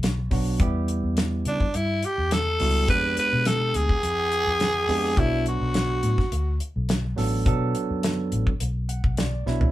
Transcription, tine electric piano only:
0.31 F#3 B3 D4 F#4
0.59 G3 B3 E4 G4
2.60 G3 B3 E4 F#4
2.88 G#3 B3 D4 G4
4.88 G#3 B3 D4 G4
5.17 F#3 B3 D4 F#4
7.16 F#3 B3 D4 A4
7.46 F#3 B3 D4 A4
8.89 F#5
9.18 D5
9.46 F#3 B3 D4 E4

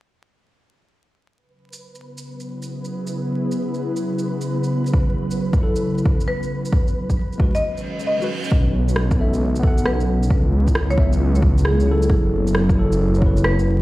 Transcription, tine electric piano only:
5.59 F#3 E4
5.63 A4
7.38 G#3 F#4
7.42 B4
8.20 G#3 F#4
8.24 B4
9.17 B3 A4
9.21 E5
9.60 B3 A4
9.67 F#5
10.96 C#3 B3
11.00 E5
11.83 F#3
11.87 E4
11.91 A4
12.75 F#3 E4 A4
13.18 F#3
13.22 E4 B4

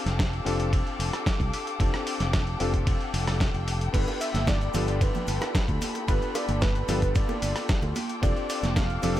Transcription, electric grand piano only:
Already playing: C4 D4 F4 G4 A4
0.45 C4 D4 F4 G4 A4
1.79 C4 D4 F4 G4 A4
2.60 C4 D4 F4 G4 A4
3.93 B3 D4 F4 G4 A4
4.74 B3 D4 F4 G4 A4
6.07 B3 D4 F4 G4 A4
6.88 B3 D4 F4 G4 A4
8.22 C4 D4 F4 G4 A4
9.02 C4 D4 F4 G4 A4

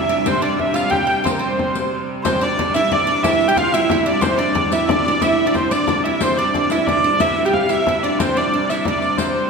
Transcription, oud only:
0.09 D4
0.26 C4
0.42 D4
0.74 F4
0.90 G4
1.07 D4
1.24 C4
1.39 C4
2.25 C4
2.41 D4
2.59 D4
2.76 E4
2.92 D4
3.07 D4
3.24 E4
3.49 G4
3.57 F4
3.74 E4
3.91 E4
4.06 D4
4.21 C4
4.39 D4
4.55 D4
4.72 E4
4.91 D4
5.08 D4
5.22 E4
5.47 D4
5.54 C4
5.71 D4
5.89 D4
6.05 E4
6.22 C4
6.39 D4
6.55 D4
6.72 E4
6.89 D4
7.04 D4
7.21 E4
7.46 G4
7.69 E4
7.89 E4
8.04 D4
8.20 C4
8.37 D4
8.54 D4
8.71 E4
8.88 D4
9.20 C4

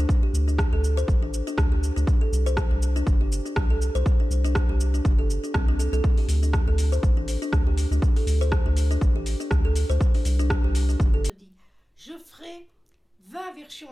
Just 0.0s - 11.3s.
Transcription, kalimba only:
0.23 G4
0.48 D4
0.73 A4
0.97 C5
1.23 D4
1.47 D4
1.72 G4
1.96 D4
2.21 A4
2.46 C5
2.71 D4
2.96 D4
3.21 G4
3.46 D4
3.70 A4
3.95 C5
4.20 D4
4.45 D4
4.69 G4
4.94 D4
5.19 A4
5.44 D4
5.54 C4
5.68 D4
5.79 A4
5.93 A4
6.18 G4
6.43 D4
6.68 A4
6.92 C5
7.17 D4
7.42 D4
7.67 G4
7.92 D4
8.16 A4
8.41 C5
8.66 D4
8.91 D4
9.16 G4
9.40 D4
9.65 A4
9.89 C5
10.15 D4
10.39 D4
10.64 G4
10.89 D4
11.14 A4

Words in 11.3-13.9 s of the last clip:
dit, je ferai 20 versions